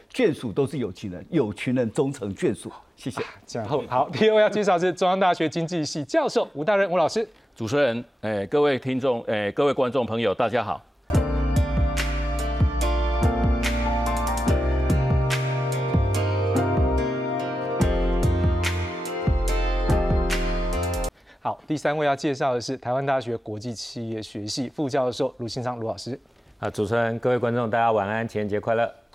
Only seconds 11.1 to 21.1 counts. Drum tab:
HH |x---x---x---x---x---x---x---xxxx|x---x---x---x---x---x-----------|x---x---x---x---x---x---x---xxxx|
CP |--------x---------------x-------|--------x-----------------------|--------x---------------x-------|
BD |o---o-o-------o-----o-o---------|o---o-o-------o-------o---------|o---o-o-------o-----o-o---------|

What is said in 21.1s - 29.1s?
好，第三位要介绍的是台湾大学国际企业学系副教授卢新昌卢老师。啊，主持人，各位观众，大家晚安，情人节快乐。